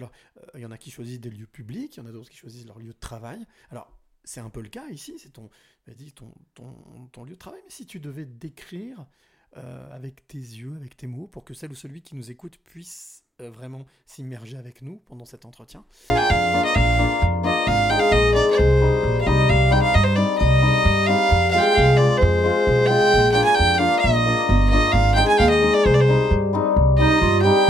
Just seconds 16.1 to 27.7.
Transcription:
16.10 hammered dulcimer F4
16.15 violin G5 G#5
16.30 upright bass F2, violin F5
16.53 hammered dulcimer A#3 D4 F4
16.65 violin D#5
16.75 upright bass A#1, violin F5
16.99 hammered dulcimer A#3 D4 F4
17.22 upright bass F2
17.43 hammered dulcimer A#3 D4 F4, violin D#5
17.67 upright bass G#1, violin F5
17.89 hammered dulcimer G#3 C4 D#4, violin G5
17.99 violin F5
18.12 upright bass A#1, violin D#5
18.34 hammered dulcimer G#3 C4 D#4, violin D5
18.51 violin D5
18.58 upright bass C2, violin C5
18.81 hammered dulcimer G3 C4 D#4
19.03 upright bass A#1
19.21 violin F5
19.27 upright bass C2, hammered dulcimer G3 C4 D#4, violin D#5
19.49 upright bass C2, violin F5
19.71 hammered dulcimer G3 C4 D#4, violin G5
19.82 violin F5
19.95 upright bass G2, violin D#5
20.04 violin C5
20.15 hammered dulcimer G3 C4 D#4, violin D5
20.38 upright bass C2, violin D#5
20.62 hammered dulcimer G3 C4 D#4
20.85 upright bass G2
21.06 hammered dulcimer G3 C4 D#4, violin F5
21.31 upright bass F2
21.51 hammered dulcimer G#3 C4 F4, violin F5
21.57 violin F5 G5
21.63 violin G5
21.74 upright bass C2, violin F5
21.97 hammered dulcimer G#3 C4 F4, violin D5
22.18 violin C5
22.22 upright bass F2
22.44 hammered dulcimer G#3 C4 F4
22.67 upright bass B1
22.86 hammered dulcimer G#3, violin G5
22.90 hammered dulcimer C4 F4
23.14 upright bass A#1
23.32 hammered dulcimer A#3 D4 F4, violin G5
23.44 violin G#5
23.54 violin G5
23.59 upright bass F2
23.74 violin F5 G5
23.78 hammered dulcimer A#3 D4 F4
23.99 violin D#5
24.04 upright bass A#1
24.26 hammered dulcimer A#3 D4 F4
24.49 upright bass G1
24.70 hammered dulcimer A#3 D4 F4, violin D#5
24.92 upright bass G#1, violin F5
25.14 hammered dulcimer G#3 C4 D#4, violin G5
25.28 violin G#5
25.37 upright bass D#2, violin F5 G5
25.49 violin D#5
25.61 hammered dulcimer G#3 C4 D#4
25.73 violin D5
25.86 upright bass C2, violin C5
25.94 violin D5
26.00 violin C5
26.08 hammered dulcimer G3 C4 D#4
26.31 upright bass G2
26.53 hammered dulcimer G3 C4 D#4
26.76 upright bass C2
26.98 hammered dulcimer G3 C4 D#4, clarinet D#4, violin D#5
27.21 upright bass G2, clarinet F4
27.42 hammered dulcimer G3 C4, clarinet G4, violin G5
27.47 hammered dulcimer D#4

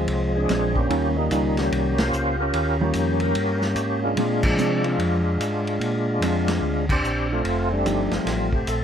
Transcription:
Already playing: tonewheel organ F3 G#3 C4
0.07 tonewheel organ C2, ride
0.35 tonewheel organ C4 D4 G#4
0.48 tonewheel organ A#1, hollow-body jazz guitar G#3 C4 D4, snare, hi-hat pedal, ride
0.76 tonewheel organ A#3 C#4 G4, kick
0.89 tonewheel organ D#2, hollow-body jazz guitar D#3 G3 C#4 F4, ride
1.09 tonewheel organ C#4
1.17 tonewheel organ G3 A#3 D#4
1.30 tonewheel organ C#2, hollow-body jazz guitar D#3 G3 C#4 F4, hi-hat pedal, ride
1.57 tonewheel organ A#3 C#4 G4, snare, ride
1.72 tonewheel organ C2, ride
1.98 tonewheel organ F4 G4 C5, snare, ride
2.12 tonewheel organ C#2, hi-hat pedal
2.40 tonewheel organ C#4 G4 A#4
2.53 tonewheel organ D#2, ride
2.81 hollow-body jazz guitar D#3 G3 C#4 F4, tonewheel organ A#3 C#4 G4
2.93 tonewheel organ F2, hi-hat pedal, ride
3.20 tonewheel organ A#4, ride
3.24 tonewheel organ C#4 G4
3.35 tonewheel organ G2, ride
3.61 tonewheel organ A#3 C#4 G4, snare
3.75 tonewheel organ G#2, hi-hat pedal, ride
4.04 tonewheel organ G#3 D4 F4
4.17 tonewheel organ A#2, hollow-body jazz guitar G#3 C4 D4, ride
4.43 tonewheel organ F3 G#3 D4, kick, crash
4.57 tonewheel organ C3, hollow-body jazz guitar G#3 C4 D4, hi-hat pedal
4.84 tonewheel organ G#3 D4 F4, ride
4.98 tonewheel organ F2, ride
5.39 tonewheel organ G#2, hi-hat pedal, ride
5.67 ride
5.80 tonewheel organ A#2, ride
6.20 tonewheel organ F2, hollow-body jazz guitar G#3 C4 D4, hi-hat pedal, ride
6.48 snare, ride
6.61 tonewheel organ D2
6.89 tonewheel organ C4 D4 G4, kick, crash
7.03 tonewheel organ A#1, hi-hat pedal
7.32 tonewheel organ A3 C4 F4
7.44 tonewheel organ F1, ride
7.72 tonewheel organ G3 A3 D4
7.85 tonewheel organ G1, hollow-body jazz guitar F3 A3 D#4 G4, hi-hat pedal, ride
8.11 tonewheel organ G1 A3 F4, snare, ride
8.15 tonewheel organ C4
8.25 tonewheel organ A1, snare, ride
8.53 tonewheel organ G4, kick
8.67 tonewheel organ A#1 A4, hi-hat pedal, ride

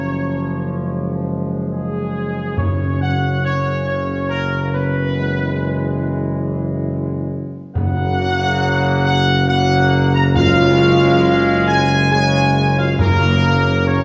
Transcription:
Already playing: tuba F#1, trombone section F3 A#3, french horn section C#4, trumpet section C#5
0.82 trombone section G#3
1.71 french horn section G#3, trumpet section G#4
2.57 tuba F#1, timpani F#2, trombone section C#3 C#4, french horn section C#4, trumpet section C#5
3.01 french horn section F#4, trumpet section F#5
3.43 french horn section C#4, trumpet section C#5
3.86 french horn section C#4, trumpet section C#5
4.29 french horn section A#3, trumpet section A#4
4.59 french horn section A#3, trumpet section A#4
4.73 french horn section B3, trumpet section B4
5.16 trombone section E3 G#3
7.74 tuba F#1, timpani F#2, trombone section C#3 A#3, french horn section F#4, trumpet section F#5
9.04 french horn section F#4, trumpet section F#5
9.48 trombone section C#3 A#3, french horn section F#4, trumpet section F#5
10.14 french horn section A#4, trumpet section A#5
10.35 timpani F#2, trombone section C#3 G#3, french horn section F4, trumpet section F5
11.67 french horn section G#4, trumpet section G#5
12.11 trombone section C#3 G#3, french horn section G#4, trumpet section G#5
12.77 french horn section F4, trumpet section F5
12.99 tuba F#1, timpani F#2, trombone section C#3 A#3, french horn section A#3, trumpet section A#4
13.87 trombone section C#3 A#3, french horn section C#4, trumpet section C#5

